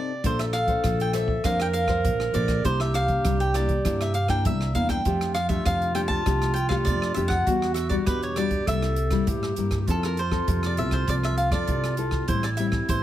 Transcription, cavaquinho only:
Already playing: D5
0.26 C5
0.39 E5
0.53 F5
1.01 G5
1.14 E5
1.45 F5
1.61 G5
1.73 F5
2.35 D5
2.65 C5
2.81 E5
2.95 F5
3.40 G5
3.55 D5
4.02 E5
4.15 F5
4.30 G5
4.46 E5
4.75 F5
4.90 G5
5.34 F5
5.49 E5
5.66 F5
5.95 G5
6.08 A5
6.54 G5
6.69 F5
6.85 D5
7.14 E5
7.28 F#5
7.74 E5
7.89 D5
8.07 B4
8.23 C#5
8.37 D5
8.68 E5
9.90 A4
10.06 A#4
10.19 C5
10.66 D5
10.78 E5
10.93 C5
11.09 D5
11.24 E5
11.38 F5
11.52 D5
12.28 C5
12.44 D5
12.57 E5
12.89 C5

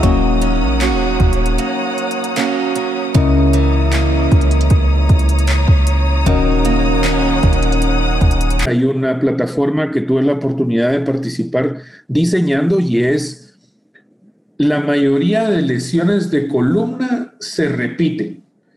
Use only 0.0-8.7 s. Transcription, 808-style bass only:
0.03 D#1
0.62 A#1
0.91 D#1
1.20 D#1
3.15 C#2
4.32 C#2
4.71 C#2
5.10 C#2
5.68 C#2
6.27 D#1
7.43 D#1
8.22 D#1

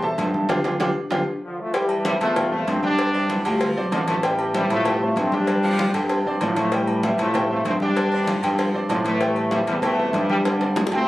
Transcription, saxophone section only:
3.14 C3
3.29 E3
3.44 F3
5.63 F3
5.71 F3
5.93 D3
6.10 C3
8.12 D3
8.19 E3
8.27 F3
8.52 E3
8.58 F3

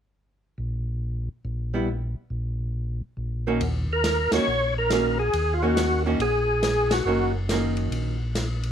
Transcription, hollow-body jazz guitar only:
1.74 G3 B3 E4
3.47 D#3 A#3 C#4 F#4
4.32 D#3 A#3 C#4 F#4
4.92 D#3 A#3 C#4 F#4
5.62 D#3 A#3 C#4 F#4
6.06 D#3 A#3 C#4 F#4
7.07 D#3 A#3 C#4 F#4
7.50 D#3 A#3 C#4 F#4

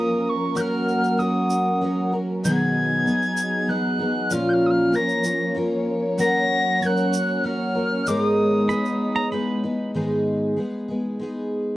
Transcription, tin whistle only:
Already playing: D#6
0.25 C#6 D#6
0.56 F6 G6
1.18 D#6
2.44 G#6
3.69 F#6
4.32 F6
4.49 G6
4.53 F6
4.66 D#6
4.70 F6
4.95 A#6
6.20 A#6
6.82 F#6 G#6
7.44 F6
8.07 D6
8.25 D#6

